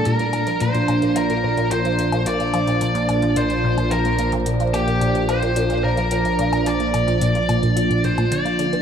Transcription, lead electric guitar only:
\new Staff \with { instrumentName = "Lead electric guitar" } { \time 4/4 \key bes \major \tempo 4 = 109 bes'4 c''4 bes'4 c''4 | d''2 c''4 bes'8. r16 | r8 g'4 c''4 bes'4. | d''2~ d''8 c''8 d''4 | }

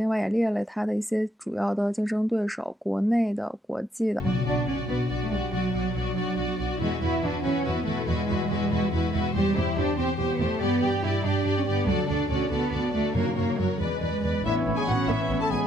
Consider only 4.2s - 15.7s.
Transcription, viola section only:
\new Staff \with { instrumentName = "Viola section" } { \time 6/8 \key b \minor \tempo 4. = 94 << { fis'8 fis'8 fis'8 fis'8 fis'8 fis'8 | fis'8 fis'8 fis'8 fis'8 fis'8 fis'8 | e'8 e'8 e'8 e'8 e'8 e'8 | e'8 e'8 e'8 e'8 e'8 e'8 |
g'8 g'8 g'8 g'8 g'8 g'8 | g'8 g'8 g'8 g'8 g'8 g'8 | fis'8 fis'8 fis'8 fis'8 fis'8 fis'8 | fis'8 fis'8 fis'8 b'8 b'8 b'8 |
\key a \major b8 b8 b8 b8 b8 b8 | } \\ { r2. | r2. | r2. | r2. |
r2. | r2. | r2. | r2. |
cis'2. | } >> }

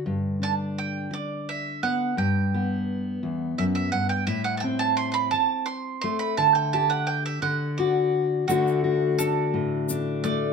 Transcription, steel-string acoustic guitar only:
\new Staff \with { instrumentName = "Steel-string acoustic guitar" } { \time 6/8 \key d \mixolydian \tempo 4. = 57 << { r8 d'2 b8 | r8 b2~ b8 | r8 c'2 a8 | r8 g'4 r8 fis'4 |
<a d' fis'>8 fis'8 d'4 d'4 | } \\ { <g, d>2. | g,4. e,8 fis,8 g,8 | a,4. r4. | d4. d4. |
d4. a,4 a8 | } >> }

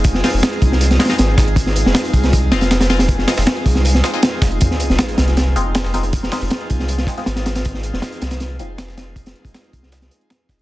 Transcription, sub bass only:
\new Staff \with { instrumentName = "Sub bass" } { \clef bass \time 4/4 \key f \minor \tempo 4 = 158 f,,8 r16 f,,16 r8 c,4 r8 aes,,4~ | aes,,8. f,,16 r8 c,4 f,,4.~ | f,,8 r16 f,,16 r8 c,4 r4 f,,8 | r8. f,,16 r8 c,4 f,,4.~ |
f,,8 r16 f,,16 r8 c,4 r8 aes,,4~ | aes,,8. f,,16 r8 c,4 f,,4.~ | f,,8 r16 f,,16 r8 c,4 r4 f,,8 | }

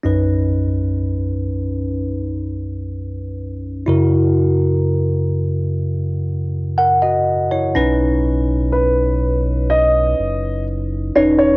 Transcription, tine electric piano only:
<<
  \new Staff \with { instrumentName = "Tine electric piano" } { \time 4/4 \key b \major \tempo 4 = 62 << { r1 | r2. <ais' fis''>16 <fis' dis''>8 <e' cis''>16~ | <e' cis''>16 r2. r8. | } \\ { <cis' dis' b'>1 | <e' fis' ais'>2~ <e' fis' ais'>8 r4. | <cis' dis' b'>2 r4. <cis' dis' b'>8 | } >> }
  \new Staff \with { instrumentName = "Tine electric piano" } { \clef bass \time 4/4 \key b \major <b,, fis,>1 | <fis, cis>1 | r1 | }
>>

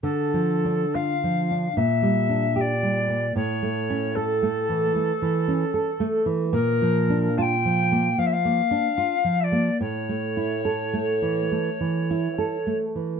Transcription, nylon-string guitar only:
\new Staff \with { instrumentName = "Nylon-string guitar" } { \time 4/4 \key a \phrygian \tempo 4 = 74 \tuplet 3/2 { d8 f8 d'8 f'8 f8 d'8 bes,8 g8 d'8 g'8 g8 bes8 } | \tuplet 3/2 { a,8 a8 cis'8 a'8 a8 e8 a8 e8 cis'8 a'8 a8 e8 } | \tuplet 3/2 { bes,8 f8 d'8 f'8 f8 bes8 f8 bes8 d'8 f'8 f8 bes8 } | \tuplet 3/2 { a,8 a8 e'8 a'8 a8 e8 a8 e8 e'8 a'8 a8 e8 } | }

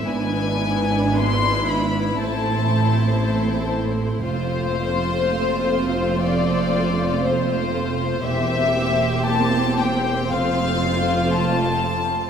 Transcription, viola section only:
\new Staff \with { instrumentName = "Viola section" } { \time 4/4 \key f \lydian \tempo 4 = 59 << { d'2 c'2 | c'1 | c'1 | } \\ { b2 a2 | a1 | bes2 a2 | } >> }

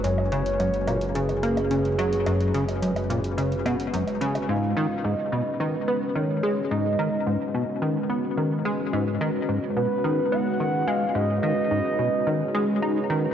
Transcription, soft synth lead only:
\new Staff \with { instrumentName = "Soft synth lead" } { \time 4/4 \key gis \minor \tempo 4 = 108 cis''2 gis'2~ | gis'2. r4 | eis''4 dis''4 b'4 cis''4 | dis''2 r2 |
r4. b'4 fis''4 eis''8 | dis''8 dis''2. r8 | }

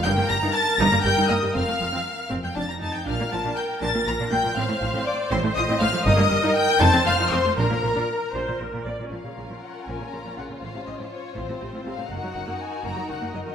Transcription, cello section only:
\new Staff \with { instrumentName = "Cello section" } { \clef bass \time 6/8 \key bes \major \tempo 4. = 80 g,16 g,16 g,16 g,16 r8 g,16 g,16 g,16 g,16 g,16 g,16 | f,16 f,16 f,16 f,16 r8 f,16 f,16 f,16 f,16 f,16 f,16 | bes,16 bes,16 bes,16 bes,16 r8 bes,16 bes,16 bes,16 bes,16 bes,16 bes,16 | a,16 a,16 a,16 a,16 r8 a,16 a,16 a,16 a,16 a,16 a,16 |
g,16 g,16 g,16 g,16 r8 f,16 f,16 f,16 f,16 f,16 f,16 | bes,16 bes,16 bes,16 bes,16 r8 bes,16 bes,16 bes,16 bes,16 bes,16 bes,16 | \key bes \minor bes,16 bes,16 bes,16 bes,16 r8 bes,16 bes,16 bes,16 bes,16 bes,16 bes,16 | a,16 a,16 a,16 a,16 r8 a,16 a,16 a,16 a,16 a,16 a,16 |
ges,16 ges,16 ges,16 ges,16 r8 ges,16 ges,16 ges,16 ges,16 ges,16 ges,16 | }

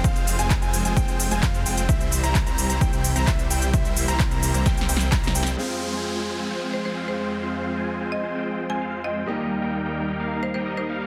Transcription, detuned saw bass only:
\new Staff \with { instrumentName = "Detuned saw bass" } { \clef bass \time 4/4 \key f \minor \tempo 4 = 130 f,,8. f,,8 f,,8 f,,16 f,,16 f,,8 f,,16 f,8 f,,8 | c,8. c,8 c,8 c,16 c,16 c,8 c,16 c,8 c,8 | c,8. c,8 c,8 c,16 c,16 c,16 c,8 c,16 c,16 c,8 | r1 |
r1 | r1 | }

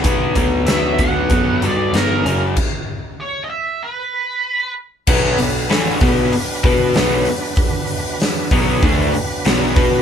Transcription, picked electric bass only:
\new Staff \with { instrumentName = "Picked electric bass" } { \clef bass \time 4/4 \key b \minor \tempo 4 = 96 b,,8 d,8 d,8 d,8 fis,8 g,8 g,,8 fis,,8 | r1 | b,,8 b,,8 a,,8 b,,8 r8 b,8 b,,8 r8 | r4. b,,8 d,8 r8 b,,8 b,8 | }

